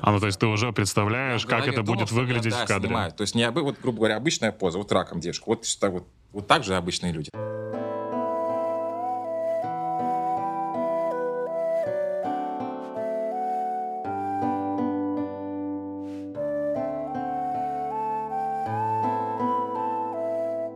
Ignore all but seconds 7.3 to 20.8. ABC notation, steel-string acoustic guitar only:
X:1
M:3/4
L:1/8
Q:1/4=80
K:Ador
V:1 name="Steel-string acoustic guitar"
A,, [B,CE] B, C3 | E, [G,B,] G, B,3 | F, [A,CD] C A,3 | G,, [B,D] B, D3 |
D,, [A,C] C A,3 | A,, [B,CE] B, C3 |]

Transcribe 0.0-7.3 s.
А ну то есть ты уже представляешь, в как это думал, будет меня, выглядеть да, в кадре. снимают. То есть не обы- вот, грубо говоря, обычная поза, вот раком девушка. Вот, так вот, вот так же обычные люди.